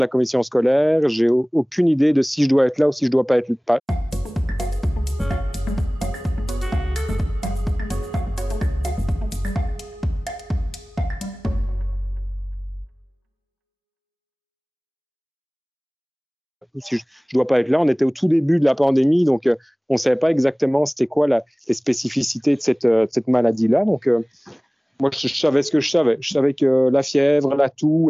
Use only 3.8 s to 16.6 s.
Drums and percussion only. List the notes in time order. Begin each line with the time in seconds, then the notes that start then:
3.89 kick, low woodblock, shaker
4.12 closed hi-hat, shaker
4.25 shaker
4.36 kick, shaker
4.49 high woodblock
4.60 closed hi-hat, low woodblock, shaker
4.72 closed hi-hat, shaker
4.83 kick, shaker
5.07 closed hi-hat, shaker
5.20 shaker
5.30 kick, high woodblock, low woodblock, shaker
5.54 closed hi-hat, shaker
5.67 low conga, shaker
5.78 kick, shaker
6.01 closed hi-hat, low woodblock, shaker
6.14 high woodblock, shaker
6.24 kick, shaker
6.49 closed hi-hat, shaker
6.61 closed hi-hat, shaker
6.72 kick, low woodblock, shaker
6.96 closed hi-hat, high woodblock, shaker
7.09 shaker
7.19 kick, shaker
7.43 closed hi-hat, low conga, low woodblock, shaker
7.56 shaker
7.67 kick, shaker
7.80 high woodblock
7.90 closed hi-hat, shaker
8.03 shaker
8.14 kick, low woodblock, shaker
8.38 closed hi-hat, shaker
8.50 closed hi-hat, shaker
8.61 kick, high woodblock, shaker
8.84 closed hi-hat, low woodblock, shaker
8.99 shaker
9.09 kick, shaker
9.32 closed hi-hat, shaker
9.45 low conga, high woodblock, shaker
9.56 kick, low woodblock
9.79 closed hi-hat
10.03 kick
10.27 closed hi-hat, high woodblock, low woodblock
10.39 closed hi-hat
10.50 kick
10.74 closed hi-hat
10.97 kick, low woodblock
11.10 high woodblock
11.21 closed hi-hat, low conga
11.45 kick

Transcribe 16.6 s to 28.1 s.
je, dois pas être là. On était au tout début de la pandémie, donc euh, on savait pas exactement c'était quoi les spécificités de cette, cette maladie-là. Donc moi, je, savais ce que je savais. Je savais que la fièvre, la toux,